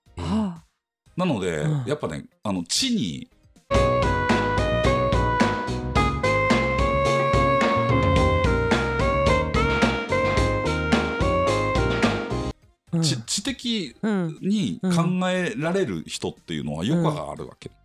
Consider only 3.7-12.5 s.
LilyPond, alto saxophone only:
\new Staff \with { instrumentName = "Alto saxophone" } { \time 4/4 \key des \lydian \tempo 4 = 109 des''8 b'4 dis''8 des''8 b'4 r8 | aes'8 c''4 des''2 c''8~ | c''8 bes'4 des''8 c''8 bes'4 c''8~ | c''8 bes'4 des''8 c''8 bes'4 r8 | }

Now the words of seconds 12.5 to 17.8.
あ。うん知知的うん。に考えられる人っていうのは余暇があるわけ。